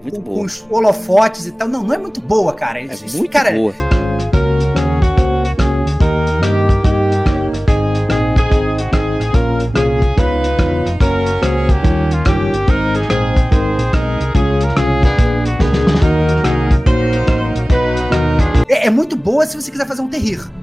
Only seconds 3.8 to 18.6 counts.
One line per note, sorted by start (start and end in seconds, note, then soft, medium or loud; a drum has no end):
3.80 4.29 F4 medium
3.80 4.29 G#4 medium
3.80 4.19 C5 medium
3.91 4.27 G#1 medium
3.91 4.19 G#3 medium
3.91 4.20 C#4 medium
3.91 4.20 F4 medium
3.91 4.20 C#5 medium
3.91 kick medium
3.91 cross-stick medium
3.91 closed hi-hat medium
4.19 cross-stick soft
4.19 closed hi-hat medium
4.33 4.69 C#2 loud
4.33 4.98 C#3 medium
4.33 4.61 A#3 medium
4.33 5.00 C#4 medium
4.33 4.61 C#4 medium
4.33 5.01 F#4 medium
4.33 4.62 F#4 medium
4.33 4.72 A#4 medium
4.33 4.62 C#5 medium
4.33 kick loud
4.33 closed hi-hat medium
4.60 closed hi-hat medium
4.74 5.11 D#2 medium
4.74 5.03 A#3 medium
4.74 5.03 C#4 medium
4.74 5.03 F#4 medium
4.74 5.02 G#4 medium
4.74 5.04 C#5 medium
4.74 cross-stick medium
4.74 closed hi-hat medium
5.01 5.81 A#3 medium
5.01 5.57 C#4 medium
5.01 5.44 F#4 medium
5.01 kick medium
5.01 closed hi-hat medium
5.17 5.53 C#2 medium
5.17 5.45 A#3 medium
5.17 5.45 C#4 medium
5.17 5.45 F#4 medium
5.17 5.46 C5 medium
5.17 kick loud
5.17 closed hi-hat medium
5.45 5.51 F#4 medium
5.45 closed hi-hat medium
5.58 5.82 C#2 medium
5.58 5.87 A#3 medium
5.58 5.97 C#4 medium
5.58 5.87 C#4 medium
5.58 5.87 F#4 medium
5.58 5.98 G#4 medium
5.58 5.87 C#5 medium
5.58 kick medium
5.58 cross-stick medium
5.58 closed hi-hat medium
5.86 5.98 D2 medium
5.86 closed hi-hat medium
6.00 6.42 D#2 medium
6.00 6.65 D#3 medium
6.00 6.29 A#3 medium
6.00 6.41 D#4 medium
6.00 6.29 D#4 medium
6.00 6.41 G4 medium
6.00 6.29 G4 medium
6.00 6.42 A#4 medium
6.00 6.29 D#5 medium
6.00 kick loud
6.00 closed hi-hat medium
6.27 closed hi-hat medium
6.42 6.78 G2 medium
6.42 6.70 A#3 medium
6.42 6.83 A#3 medium
6.42 6.70 D#4 medium
6.42 6.83 D#4 medium
6.42 6.71 G4 medium
6.42 6.81 G4 medium
6.42 6.71 D#5 medium
6.42 cross-stick medium
6.42 closed hi-hat medium
6.69 kick medium
6.69 closed hi-hat medium
6.83 7.20 G2 medium
6.83 7.12 A#3 medium
6.83 7.63 A#3 medium
6.83 7.12 D#4 medium
6.83 7.63 D#4 medium
6.83 7.12 G4 medium
6.83 7.49 G4 medium
6.83 7.12 D#5 medium
6.83 kick loud
6.83 closed hi-hat medium
7.12 closed hi-hat medium
7.26 7.49 F#1 medium
7.26 7.54 A#3 medium
7.26 7.54 D#4 medium
7.26 7.54 G4 medium
7.26 7.55 C#5 medium
7.26 kick medium
7.26 cross-stick medium
7.26 closed hi-hat medium
7.52 7.65 G1 medium
7.52 cross-stick soft
7.52 closed hi-hat medium
7.67 8.03 G#1 medium
7.67 8.32 G#2 medium
7.67 7.96 C4 medium
7.67 8.36 C4 medium
7.67 7.96 D#4 medium
7.67 8.36 D#4 medium
7.67 7.96 G#4 medium
7.67 8.07 G#4 medium
7.67 7.96 D#5 medium
7.67 kick loud
7.67 closed hi-hat medium
7.95 closed hi-hat medium
8.08 8.44 A#1 medium
8.08 8.37 C4 medium
8.08 8.37 D#4 medium
8.08 8.37 G#4 medium
8.08 8.35 G#4 medium
8.08 8.38 D#5 medium
8.08 cross-stick medium
8.08 closed hi-hat medium
8.36 8.91 C4 medium
8.36 8.91 D#4 medium
8.36 8.76 G#4 medium
8.36 kick medium
8.36 closed hi-hat medium
8.50 8.86 G#1 medium
8.50 8.79 C4 medium
8.50 8.79 D#4 medium
8.50 8.79 G#4 medium
8.50 8.79 D#5 medium
8.50 kick medium
8.50 closed hi-hat medium
8.78 8.93 F#4 medium
8.78 closed hi-hat medium
8.92 9.15 G#1 medium
8.92 9.20 C4 medium
8.92 9.31 C4 medium
8.92 9.21 D#4 medium
8.92 9.31 D#4 medium
8.92 9.21 G#4 medium
8.92 9.34 G#4 medium
8.92 9.21 D#5 medium
8.92 kick medium
8.92 cross-stick medium
8.92 closed hi-hat medium
9.19 9.32 A1 medium
9.19 cross-stick soft
9.19 closed hi-hat medium
9.33 9.70 A#1 medium
9.33 9.98 A#2 medium
9.33 9.62 A#3 medium
9.33 9.62 C#4 medium
9.33 9.63 C#4 medium
9.33 9.62 F4 medium
9.33 9.64 F4 medium
9.33 9.63 A#4 medium
9.33 9.62 C#5 medium
9.33 kick medium
9.33 closed hi-hat medium
9.60 closed hi-hat medium
9.74 10.11 C2 medium
9.74 10.03 A#3 medium
9.74 10.03 C#4 medium
9.74 10.15 C#4 medium
9.74 10.04 F4 medium
9.74 10.15 F4 medium
9.74 10.04 G#4 medium
9.74 10.18 G#4 medium
9.74 cross-stick medium
9.74 closed hi-hat medium
10.02 kick medium
10.02 closed hi-hat medium
10.17 10.53 C#2 medium
10.17 10.82 C#3 medium
10.17 10.45 B3 medium
10.17 10.45 D#4 medium
10.17 10.97 D#4 medium
10.17 10.46 F4 medium
10.17 10.97 F4 medium
10.17 10.86 B4 medium
10.17 10.46 C#5 medium
10.17 kick loud
10.17 closed hi-hat medium
10.44 closed hi-hat medium
10.58 10.82 E1 loud
10.58 10.87 B3 medium
10.58 10.87 D#4 medium
10.58 10.87 F4 medium
10.58 10.87 C#5 medium
10.58 kick medium
10.58 cross-stick medium
10.58 closed hi-hat medium
10.86 10.98 F1 medium
10.86 cross-stick soft
10.86 closed hi-hat medium
11.00 11.36 F#1 medium
11.00 11.29 A#3 medium
11.00 11.29 C#4 medium
11.00 11.69 C#4 medium
11.00 11.29 F#4 medium
11.00 11.80 F#4 medium
11.00 11.40 A#4 medium
11.00 11.29 C#5 medium
11.00 kick loud
11.00 closed hi-hat medium
11.26 closed hi-hat medium
11.41 11.78 C#2 medium
11.41 11.70 A#3 medium
11.41 11.70 C#4 medium
11.41 11.70 F#4 medium
11.41 11.70 G#4 medium
11.41 11.71 C5 medium
11.41 cross-stick medium
11.41 closed hi-hat medium
11.69 12.25 A#3 medium
11.69 12.25 C#4 medium
11.69 12.12 G4 medium
11.69 kick medium
11.69 closed hi-hat medium
11.83 12.20 D#2 medium
11.83 12.48 D#3 medium
11.83 12.12 G3 medium
11.83 12.12 D#4 medium
11.83 12.12 F4 medium
11.83 12.12 C#5 medium
11.83 kick loud
11.83 closed hi-hat medium
12.11 12.26 F4 medium
12.11 closed hi-hat medium
12.25 12.49 F#1 medium
12.25 12.54 G3 medium
12.25 12.65 A#3 medium
12.25 12.65 C#4 medium
12.25 12.54 D#4 medium
12.25 12.54 F4 medium
12.25 12.68 G4 medium
12.25 12.54 C#5 medium
12.25 kick medium
12.25 cross-stick loud
12.25 closed hi-hat medium
12.52 12.65 G1 medium
12.52 closed hi-hat medium
12.67 13.03 G#1 medium
12.67 13.32 G#2 medium
12.67 12.96 G#3 medium
12.67 12.96 C4 medium
12.67 12.96 D#4 medium
12.67 13.09 D#4 medium
12.67 12.95 A#4 medium
12.67 12.96 C5 medium
12.67 kick loud
12.67 closed hi-hat medium
12.95 13.09 G#4 medium
12.95 closed hi-hat medium
13.02 cross-stick soft
13.09 13.45 A#1 medium
13.09 13.37 G#3 medium
13.09 13.38 C4 medium
13.09 13.89 C4 medium
13.09 13.38 D#4 medium
13.09 13.50 D#4 medium
13.09 13.49 G#4 medium
13.09 13.38 C5 medium
13.09 cross-stick medium
13.09 closed hi-hat medium
13.36 kick medium
13.36 closed hi-hat medium
13.50 13.75 G#1 medium
13.50 13.79 G#3 medium
13.50 13.79 C4 medium
13.50 13.80 D#4 medium
13.50 13.92 D#4 medium
13.50 14.31 G#4 medium
13.50 13.80 A#4 medium
13.50 13.93 C5 medium
13.50 kick loud
13.50 closed hi-hat medium
13.78 13.91 A#1 medium
13.78 closed hi-hat medium
13.93 14.16 B1 medium
13.93 14.21 G#3 medium
13.93 14.22 C4 medium
13.93 14.32 D#4 medium
13.93 14.22 D#4 medium
13.93 14.35 A#4 medium
13.93 14.22 D#5 medium
13.93 kick medium
13.93 cross-stick loud
13.93 closed hi-hat medium
14.20 14.33 C2 medium
14.20 closed hi-hat medium
14.34 14.70 C#2 medium
14.34 15.00 C#3 medium
14.34 14.63 G#3 medium
14.34 14.63 C#4 medium
14.34 15.15 C#4 medium
14.34 15.15 F4 medium
14.34 14.64 F4 medium
14.34 14.62 G#4 medium
14.34 14.64 C#5 medium
14.34 kick medium
14.34 closed hi-hat medium
14.61 14.77 A#4 medium
14.61 closed hi-hat medium
14.69 cross-stick soft
14.76 15.12 C2 medium
14.76 15.05 G#3 medium
14.76 15.05 C#4 medium
14.76 15.05 F4 medium
14.76 15.02 G#4 medium
14.76 15.05 C#5 medium
14.76 cross-stick medium
14.76 closed hi-hat medium
15.03 15.59 B3 medium
15.03 15.59 D4 medium
15.03 15.43 G#4 medium
15.03 kick medium
15.03 closed hi-hat medium
15.17 15.54 A#1 medium
15.17 15.83 A#2 soft
15.17 15.46 A#3 medium
15.17 15.46 D4 medium
15.17 15.47 G#4 medium
15.17 15.47 B4 medium
15.17 kick loud
15.17 closed hi-hat medium
15.45 15.59 F#4 medium
15.45 closed hi-hat medium
15.59 15.83 C#2 medium
15.59 15.88 A#3 medium
15.59 15.99 B3 medium
15.59 15.88 D4 medium
15.59 15.99 D4 medium
15.59 15.88 G#4 medium
15.59 16.02 G#4 medium
15.59 15.89 A#4 medium
15.59 kick medium
15.59 snare soft
15.73 snare soft
15.86 15.99 D2 medium
15.86 snare medium
15.95 snare medium
16.01 16.38 D#2 loud
16.01 16.67 D#3 medium
16.01 17.67 F#3 medium
16.01 16.30 A#3 medium
16.01 17.67 A#3 medium
16.01 16.30 D#4 medium
16.01 16.44 D#4 medium
16.01 17.67 D#4 medium
16.01 16.31 F#4 medium
16.01 16.70 F#4 medium
16.01 16.44 A#4 medium
16.01 17.67 A#4 medium
16.01 16.31 D#5 medium
16.01 kick medium
16.01 closed hi-hat medium
16.29 closed hi-hat medium
16.37 cross-stick soft
16.43 16.79 C2 medium
16.43 16.72 A#3 medium
16.43 16.72 D#4 medium
16.43 16.75 D#4 medium
16.43 16.72 F#4 medium
16.43 16.74 G#4 loud
16.43 16.73 F#5 medium
16.43 cross-stick medium
16.43 closed hi-hat medium
16.71 kick medium
16.71 closed hi-hat medium
16.86 17.22 A#1 medium
16.86 17.14 A#3 medium
16.86 17.15 D#4 medium
16.86 17.66 D#4 medium
16.86 17.15 F#4 medium
16.86 17.66 F#4 medium
16.86 17.52 C5 medium
16.86 17.15 C#5 medium
16.86 kick loud
16.86 closed hi-hat medium
17.13 closed hi-hat medium
17.27 17.51 A1 medium
17.27 17.56 A#3 medium
17.27 17.56 D#4 medium
17.27 17.56 F#4 medium
17.27 17.56 D#5 medium
17.27 kick medium
17.27 cross-stick medium
17.27 closed hi-hat medium
17.55 17.68 A#1 medium
17.55 closed hi-hat medium
17.69 18.05 B1 medium
17.69 18.35 B2 medium
17.69 18.52 F#3 medium
17.69 17.98 B3 medium
17.69 18.52 B3 soft
17.69 17.98 D#4 medium
17.69 18.53 D#4 soft
17.69 18.50 D#4 medium
17.69 17.98 F#4 medium
17.69 18.51 F#4 medium
17.69 18.52 B4 medium
17.69 18.10 B4 medium
17.69 17.99 D#5 medium
17.69 kick loud
17.69 closed hi-hat medium
17.97 closed hi-hat medium
18.10 18.47 D#2 medium
18.10 18.39 B3 medium
18.10 18.40 D#4 medium
18.10 18.40 F#4 medium
18.10 18.40 A#4 medium
18.10 18.40 D#5 medium
18.10 cross-stick medium
18.10 closed hi-hat medium
18.39 18.64 D4 medium
18.39 18.64 F4 medium
18.39 18.64 G#4 medium
18.39 kick medium
18.39 closed hi-hat medium
18.53 18.64 A#1 loud
18.53 18.64 A#2 medium
18.53 18.64 F3 medium
18.53 18.64 G#3 medium
18.53 18.64 A#3 medium
18.53 18.64 D4 medium
18.53 18.64 F4 medium
18.53 18.64 G#4 medium
18.53 18.64 A#4 medium
18.53 kick loud
18.53 closed hi-hat medium